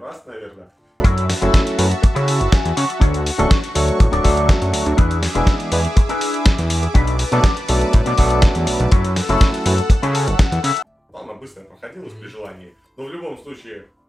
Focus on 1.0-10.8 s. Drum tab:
HH |xxoxxxoxxxoxxxox|xxoxxxoxxxoxxxox|xxoxxxoxxxoxxxox|xxoxxxoxxxoxxxox|
SD |--o-o-------o---|----o-------o---|--o-o-------o---|----o-------o---|
BD |o---o---o---o---|o---o---o-o-o---|o---o---o---o---|o---o---o-o-o---|

HH |xxoxxxoxxxoxxxox|
SD |--o-o-------o---|
BD |o---o---o---o---|